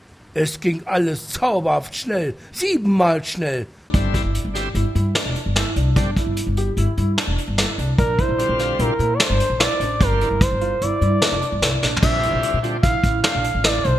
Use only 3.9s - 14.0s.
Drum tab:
CC |------------------------------|------------------------------|------------------------------|------------------------------|
HH |x--x--x--x--x--x--x--x--x--x--|x--x--x--x--x--x--x--x--x--x--|x--x--x--x--x--x--x--x--x--x--|x--x--x--x--x--x--x--x--x-----|
SD |---------o--------o-----o-----|------------------o-----o-----|---------o--------o-----o-----|------------------o-----o--o--|
FT |------------------------------|------------------------------|------------------------------|-----------------------------o|
BD |o--o--------------------------|o--o--------------------------|o--o--------------------------|o-----o-----------------------|

CC |x-----------------------------|
HH |---x--x--x--x--x--x--x--x--x--|
SD |------------------o-----o-----|
FT |------------------------------|
BD |o-----------o--o--------------|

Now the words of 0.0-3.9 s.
Es ging alles zauberhaft schnell, siebenmal schnell.